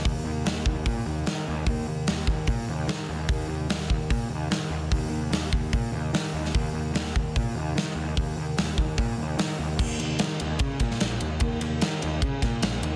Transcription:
0.05 D#2, kick, open hi-hat
0.25 D#2
0.45 D#2, snare, open hi-hat
0.66 D#2, kick
0.86 A#2, kick, open hi-hat
1.05 D#2
1.26 D#3, snare, open hi-hat
1.48 D#2
1.66 D#2, kick, open hi-hat
1.88 D#2
2.07 D#2, snare, open hi-hat
2.27 D#2, kick
2.47 A#2, kick, open hi-hat
2.68 D#2
2.88 D#3, snare, open hi-hat
3.09 D#2
3.29 D#2, kick, open hi-hat
3.48 D#2
3.69 D#2, snare, open hi-hat
3.80 snare
3.90 D#2, kick
4.10 A#2, kick, open hi-hat
4.29 D#2
4.50 D#3, snare, open hi-hat
4.70 D#2
4.92 D#2, kick, open hi-hat
5.10 D#2
5.31 D#2, snare, open hi-hat
5.53 D#2, kick
5.73 A#2, kick, open hi-hat
5.92 D#2
6.13 D#3, snare, open hi-hat
6.33 D#2
6.45 snare
6.55 D#2, kick, open hi-hat
6.74 D#2
6.93 D#2, snare, open hi-hat
7.07 snare
7.16 D#2, kick
7.36 A#2, kick, open hi-hat
7.54 D#2
7.75 D#3, snare, open hi-hat
7.95 D#2
8.17 D#2, kick, open hi-hat
8.37 D#2
8.58 D#2, snare, open hi-hat
8.78 D#2, kick
8.98 A#2, kick, open hi-hat
9.17 D#2
9.37 D#3, snare, open hi-hat
9.59 D#2
9.79 D#2, kick, crash
9.99 D#2, ride
10.19 D#3, snare, ride
10.40 D#2, ride
10.59 C#3, kick, ride
10.80 A#2, kick, ride
10.91 snare
11.00 A#1, snare, ride
11.21 D#2, ride
11.40 D#2, kick, ride
11.61 D#2, ride
11.81 D#3, snare, ride
12.02 D#2, ride
12.22 C#3, kick, ride
12.42 A#2, kick, snare, ride
12.62 A#1, snare, ride
12.82 D#2, ride

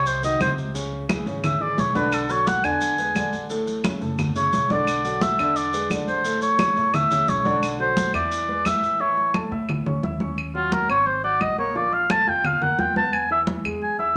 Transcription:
Already playing: C2 C3 C4 C5
0.06 C5, high conga, maracas
0.23 D#3 D#4 F#4 D#5, high conga, maracas
0.40 C#2 C3 C4 C5, high conga, claves, maracas
0.58 high conga, maracas
0.74 C#3 C#4 C#5, high conga, maracas
0.92 high conga
1.09 E3 E4 G#4, high conga, claves, maracas
1.26 G#1 C#3 C#4 C#5, high conga, maracas
1.44 E5, high conga, low conga, claves, maracas
1.60 E3 E4 G#4 D5, high conga
1.77 B1 E3 E4 G#4 C#5, high conga, maracas
1.95 D3 D4 B4 D5, high conga, maracas
2.12 A4, high conga, claves, maracas
2.29 F#3 F#4 A4 C#5, high conga, maracas
2.47 F#5, high conga, maracas
2.63 E2 D3 D4 D5 G#5, high conga, claves, maracas
2.81 high conga, maracas
2.98 G#3 G#4 B4, high conga, maracas
3.15 A1 D3 D4 D5, high conga, claves, maracas
3.33 high conga, maracas
3.50 A2 A3 A4, high conga, maracas
3.67 high conga, maracas
3.84 C#3 C#4 E4, high conga, claves, maracas
4.01 F#1 A2 A3 A4, high conga, maracas
4.18 high conga, low conga, claves, maracas
4.35 C#3 C#4 E4 C#5, high conga, maracas
4.53 B1 C#3 C#4 E4, high conga, maracas
4.70 D3 D4 D5, high conga, maracas
4.87 high conga, claves, maracas
5.04 F#3 F#4 A4, high conga, maracas
5.21 E5, high conga, maracas
5.39 E2 D3 D4 D5, high conga, claves, maracas
5.56 D5, high conga, maracas
5.73 G#3 G#4 B4, high conga, maracas
5.90 A1 D3 D4 D5, high conga, claves, maracas
6.08 C5, high conga, maracas
6.25 A2 A3 A4, high conga, maracas
6.42 C#5, high conga, maracas
6.59 C#3 C#4 E4, high conga, claves, maracas
6.76 A2 A3 A4, high conga, maracas
6.94 E5, high conga, low conga, claves, maracas
7.11 C#3 C#4 E4, high conga, low conga, maracas
7.28 B1 C#3 C#4 E4 C#5, high conga, maracas
7.45 D3 D4 D5, high conga, maracas
7.63 high conga, claves, maracas
7.79 F#3 F#4 A4 C5, high conga
7.97 high conga, maracas
8.13 E2 E3 E4 D5 E5, high conga, claves, maracas
8.31 high conga, maracas
8.48 G#3 G#4 B4, high conga
8.65 A1 E3 E4 E5, high conga, claves, maracas
8.83 high conga, maracas
9.00 E3 E4 C#5 E5, high conga
9.17 high conga
9.34 A3 A4 A5, high conga, claves
9.51 A2 E4 E5 E6, high conga
9.69 high conga, low conga, claves
9.86 C#4 C#5 C#6, high conga, low conga
10.03 D#2 E4 E5 E6, high conga
10.20 C#4 C#5 C#6, high conga
10.38 high conga, claves
10.55 F#3 F4 F#4 F#5, high conga
10.72 A#4, high conga
10.89 G#1 C4 C5 C#5 C6, high conga, claves
11.06 C5, high conga
11.24 F#4 D5 F#5 F#6, high conga
11.41 A#1 D#5, high conga, claves
11.58 A#3 A#4 C#5 A#5, high conga
11.75 F3 F4 D5 F5, high conga
11.93 F5, high conga
12.10 A3 A4 A5, high conga, claves
12.27 F2 F4 F5 G5 F6, high conga
12.44 F5, high conga, low conga, claves
12.61 A#3 A#4 F#5 A#5, high conga, low conga
12.78 E2 F4 F5 G5 F6, high conga
12.96 B3 B4 A5 B5, high conga
13.13 G#5, high conga, claves
13.30 E3 E4 E5, high conga
13.47 high conga
13.64 E2 G#3 G#4 G#5, high conga, claves
13.82 G#5, high conga
13.99 E4 E5 E6, high conga

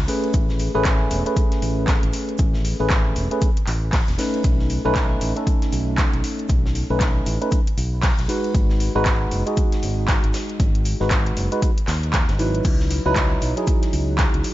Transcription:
0.08 A3 C#4 G#4 B4, open hi-hat, shaker
0.24 closed hi-hat
0.33 A1, kick, closed hi-hat, shaker
0.49 snare
0.59 open hi-hat, shaker
0.74 A1 A3 C#4 G#4 B4
0.85 kick, snare, clap, closed hi-hat, shaker
1.11 E1, open hi-hat, shaker
1.25 A3 C#4 G#4 B4, closed hi-hat
1.36 kick, closed hi-hat, shaker
1.52 snare, closed hi-hat
1.62 A1, open hi-hat, shaker
1.87 kick, snare, clap, closed hi-hat, shaker
2.03 A1, closed hi-hat
2.13 open hi-hat, shaker
2.29 closed hi-hat
2.38 A1, kick, closed hi-hat, shaker
2.54 snare
2.65 open hi-hat, shaker
2.80 A1 A3 C#4 G#4 B4
2.90 kick, snare, clap, closed hi-hat, shaker
3.16 E1, open hi-hat, shaker
3.31 A3 C#4 G#4 B4, closed hi-hat
3.42 kick, closed hi-hat, shaker
3.57 closed hi-hat
3.67 A1, clap, open hi-hat, shaker
3.93 kick, snare, clap, closed hi-hat, open hi-hat
4.08 E1, snare, closed hi-hat
4.18 A3 C#4 D#4 B4, snare, open hi-hat, shaker
4.34 closed hi-hat
4.44 B1, kick, closed hi-hat, shaker
4.59 snare
4.70 open hi-hat, shaker
4.85 B1 A3 C#4 D#4 B4
4.95 kick, snare, clap, closed hi-hat, shaker
5.21 A1, open hi-hat, shaker
5.36 A3 C#4 D#4 A4, closed hi-hat
5.47 kick, closed hi-hat, shaker
5.62 snare, closed hi-hat
5.72 B1, open hi-hat, shaker
5.98 kick, snare, clap, closed hi-hat, shaker
6.13 B1, closed hi-hat
6.24 open hi-hat, shaker
6.39 closed hi-hat
6.49 B1, kick, closed hi-hat, shaker
6.66 snare
6.75 open hi-hat, shaker
6.90 B1 A3 C#4 D#4 B4
7.00 kick, snare, clap, closed hi-hat, shaker
7.26 A1, open hi-hat, shaker
7.41 A3 C#4 D#4 B4, closed hi-hat
7.52 kick, closed hi-hat, shaker
7.67 closed hi-hat
7.77 B1, open hi-hat, shaker
8.02 kick, snare, clap, closed hi-hat, open hi-hat
8.18 B1, snare, closed hi-hat
8.28 G#3 D#4 F#4 B4, open hi-hat, shaker
8.44 closed hi-hat
8.54 G#1, kick, closed hi-hat, shaker
8.70 snare
8.80 open hi-hat, shaker
8.95 G#1 G#3 D#4 F#4 B4
9.05 kick, snare, clap, closed hi-hat, shaker
9.31 F#1, open hi-hat, shaker
9.46 G#3 D#4 F#4 G#4, closed hi-hat
9.57 kick, closed hi-hat, shaker
9.72 snare, closed hi-hat
9.83 G#1, open hi-hat, shaker
10.08 kick, snare, clap, closed hi-hat, shaker
10.24 G#1, closed hi-hat
10.34 snare, open hi-hat, shaker
10.49 closed hi-hat
10.60 G#1, kick, closed hi-hat, shaker
10.75 closed hi-hat
10.85 open hi-hat, shaker
11.00 G#1 G#3 D#4 F#4 B4, snare
11.10 kick, snare, clap, closed hi-hat, shaker
11.26 closed hi-hat
11.37 F#1, open hi-hat, shaker
11.52 G#3 D#4 F#4 B4, closed hi-hat
11.62 kick, closed hi-hat, shaker
11.78 closed hi-hat
11.87 D#2, snare, clap, open hi-hat, shaker
12.03 closed hi-hat
12.13 kick, snare, clap, closed hi-hat, shaker
12.28 G#1, snare, closed hi-hat
12.39 F#3 D#4 E4 B4, open hi-hat, shaker
12.55 closed hi-hat
12.64 C#2, kick, closed hi-hat, crash, shaker
12.80 snare
12.90 open hi-hat, shaker
13.05 C#2 F#3 D#4 E4 B4
13.16 kick, snare, clap, closed hi-hat, shaker
13.42 B1, open hi-hat, shaker
13.56 F#3 D#4 E4 G#4, closed hi-hat
13.67 kick, closed hi-hat, shaker
13.82 snare, closed hi-hat
13.93 C#2, open hi-hat, shaker
14.18 kick, snare, clap, closed hi-hat, shaker
14.34 C#2, closed hi-hat
14.44 open hi-hat, shaker

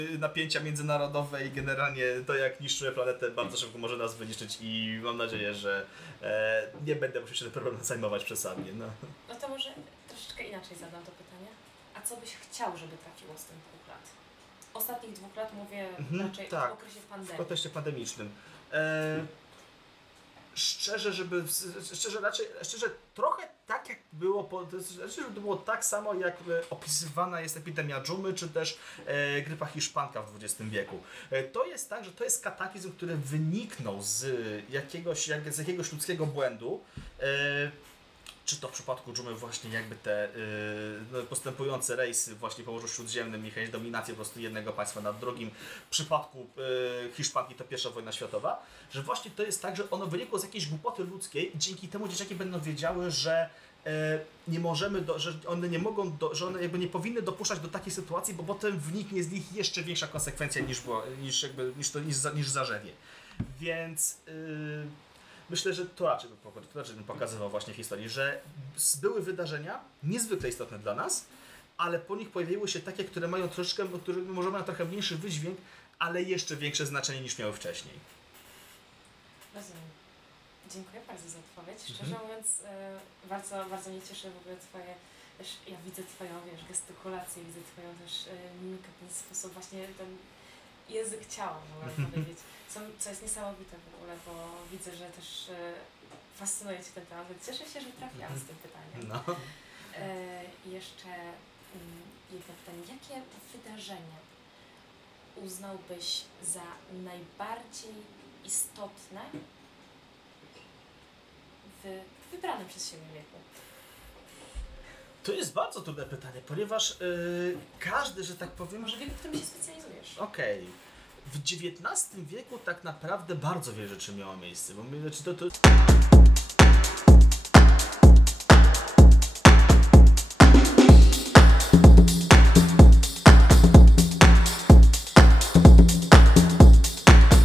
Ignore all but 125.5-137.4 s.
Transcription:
125.54 closed hi-hat, cabasa
125.65 kick, clap, closed hi-hat, cabasa
125.78 closed hi-hat
125.89 kick, clap, open hi-hat, cabasa
126.02 closed hi-hat, cabasa
126.12 kick, closed hi-hat, cabasa
126.26 closed hi-hat
126.36 open hi-hat, cabasa
126.50 closed hi-hat, cabasa
126.60 kick, clap, closed hi-hat, cabasa
126.73 closed hi-hat, cabasa
126.84 open hi-hat, cabasa
126.97 closed hi-hat, cabasa
127.08 kick, closed hi-hat, cabasa
127.21 closed hi-hat, cabasa
127.32 open hi-hat, cabasa
127.45 closed hi-hat, cabasa
127.55 kick, clap, closed hi-hat, cabasa
127.69 closed hi-hat
127.79 open hi-hat, cabasa
127.92 closed hi-hat, cabasa
128.03 kick, closed hi-hat, cabasa
128.16 closed hi-hat
128.27 open hi-hat, cabasa
128.40 closed hi-hat, cabasa
128.51 kick, clap, closed hi-hat, cabasa
128.64 closed hi-hat, cabasa
128.74 open hi-hat, cabasa
128.88 closed hi-hat, cabasa
128.98 kick, closed hi-hat, cabasa
129.11 closed hi-hat, cabasa
129.22 open hi-hat, cabasa
129.35 closed hi-hat, cabasa
129.46 kick, clap, closed hi-hat, cabasa
129.59 closed hi-hat, cabasa
129.70 kick, clap, open hi-hat, cabasa
129.83 closed hi-hat, cabasa
129.93 kick, closed hi-hat, cabasa
130.07 closed hi-hat, cabasa
130.17 open hi-hat, cabasa
130.30 closed hi-hat, cabasa
130.41 kick, snare, clap, closed hi-hat, cabasa
130.54 snare, closed hi-hat, cabasa
130.65 open hi-hat, cabasa
130.78 snare, closed hi-hat, cabasa
130.89 kick, closed hi-hat, crash, tambourine, cabasa
131.02 closed hi-hat, tambourine, cabasa
131.12 open hi-hat, tambourine, cabasa
131.26 closed hi-hat, tambourine, cabasa
131.36 kick, clap, closed hi-hat, tambourine, cabasa
131.50 closed hi-hat, tambourine
131.60 open hi-hat, tambourine, cabasa
131.73 closed hi-hat, tambourine, high conga, cabasa
131.84 kick, closed hi-hat, tambourine, cabasa
131.97 closed hi-hat, tambourine, high conga
132.08 open hi-hat, tambourine, cabasa
132.21 closed hi-hat, tambourine, cabasa
132.32 kick, clap, closed hi-hat, cabasa
132.45 closed hi-hat, tambourine, cabasa
132.55 open hi-hat, tambourine, high conga, cabasa
132.69 closed hi-hat, tambourine, cabasa
132.79 kick, closed hi-hat, tambourine, cabasa
132.92 closed hi-hat, tambourine, cabasa
133.03 open hi-hat, tambourine, cabasa
133.16 closed hi-hat, tambourine, cabasa
133.27 kick, clap, closed hi-hat, tambourine, cabasa
133.40 closed hi-hat, tambourine
133.51 kick, clap, open hi-hat, tambourine, cabasa
133.64 closed hi-hat, tambourine, high conga, cabasa
133.74 kick, closed hi-hat, tambourine, cabasa
133.87 closed hi-hat, tambourine
133.98 open hi-hat, tambourine, high conga, cabasa
134.11 closed hi-hat, tambourine, cabasa
134.22 kick, clap, closed hi-hat, tambourine, high conga, cabasa
134.35 closed hi-hat, tambourine, cabasa
134.46 open hi-hat, tambourine, cabasa
134.59 closed hi-hat, tambourine, cabasa
134.69 kick, closed hi-hat, tambourine, cabasa
134.83 closed hi-hat, tambourine, cabasa
134.93 open hi-hat, tambourine, cabasa
135.07 closed hi-hat, tambourine, cabasa
135.17 kick, clap, closed hi-hat, tambourine, cabasa
135.30 closed hi-hat, tambourine
135.41 open hi-hat, tambourine, cabasa
135.54 closed hi-hat, tambourine, high conga, cabasa
135.65 kick, closed hi-hat, tambourine, cabasa
135.78 closed hi-hat, tambourine, high conga
135.88 open hi-hat, tambourine, cabasa
136.02 closed hi-hat, tambourine, cabasa
136.12 kick, clap, closed hi-hat, tambourine, cabasa
136.26 closed hi-hat, tambourine, cabasa
136.36 open hi-hat, tambourine, high conga, cabasa
136.49 closed hi-hat, tambourine, cabasa
136.60 kick, closed hi-hat, tambourine, cabasa
136.73 closed hi-hat, tambourine, cabasa
136.84 open hi-hat, tambourine, cabasa
136.97 closed hi-hat, tambourine, cabasa
137.08 kick, clap, closed hi-hat, tambourine, cabasa
137.21 closed hi-hat, tambourine
137.31 kick, clap, open hi-hat, tambourine, cabasa

